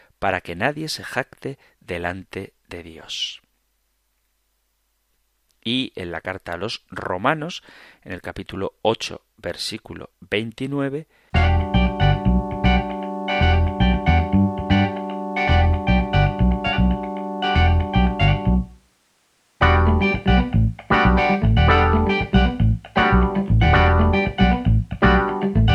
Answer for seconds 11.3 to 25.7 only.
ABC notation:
X:1
M:4/4
L:1/16
Q:1/4=116
K:Em
V:1 name="Clean electric guitar"
[Gdf]2 z [Gdg] z [Gdf] z4 [Gdf] z4 [Gdf] | [Gdf] z2 [Gdg] z [Gdf] z4 [Gdf] z4 [Gdf] | [Gdf] z2 [Gdg] z [Gdf] z3 [Gdf]2 z4 [Gdf] | [Gdf] z2 [Gdg] z [Gdf]2 z8 z |
[Gdf] z2 [Gdg] z [Gdf] z4 [Gdf] z [Gdf] z2 [Gdf] | [Gdf] z2 [Gdg] z [Gdf] z4 [Gdf] z4 [Gdf] | [Gdf] z2 [Gdg] z [Gdf] z4 [Gdf] z4 [Gdf] |]
V:2 name="Tonewheel organ"
[G,DF]16- | [G,DF]16- | [G,DF]16- | [G,DF]8 z8 |
z16 | z16 | z16 |]
V:3 name="Clav"
z16 | z16 | z16 | z16 |
[G,B,DF]4 z6 [G,B,DF]4 z2 | [G,B,DA]4 z6 [F,G,B,DF]4 z2 | [G,B,DF]4 z6 [G,B,DF]4 z2 |]
V:4 name="Clean electric guitar"
z16 | z16 | z16 | z16 |
z2 A, G, z G, B, z3 A, z2 G, A, z | z2 A, G, z G, B, z3 A, z2 G, z E, | z2 A, G, z G, B, z3 A, z2 G, A, z |]
V:5 name="Fingered electric bass" clef=bass
E,,,2 z B,,, z G,,, z B,,, z2 B,,, z4 z | E,,,2 z B,,, z E,, z G,, z2 G,, z4 z | E,,,2 z B,,, z G,,, z B,,, z2 B,,, z4 z | E,,,2 z B,,, z G,,, z B,,, z8 |
E,,,3 z2 B,,, z A,,, z3 B,,, z2 A,,, ^D,,, | E,,,3 z2 B,,, z A,,, z3 B,,, z2 A,,, ^D,,, | E,,,3 z2 B,,, z A,,, z2 B,,, z3 A,,, ^D,,, |]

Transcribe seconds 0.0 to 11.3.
para que nadie se jacte delante de Dios. Y en la carta a los romanos, en el capítulo 8, versículo 29,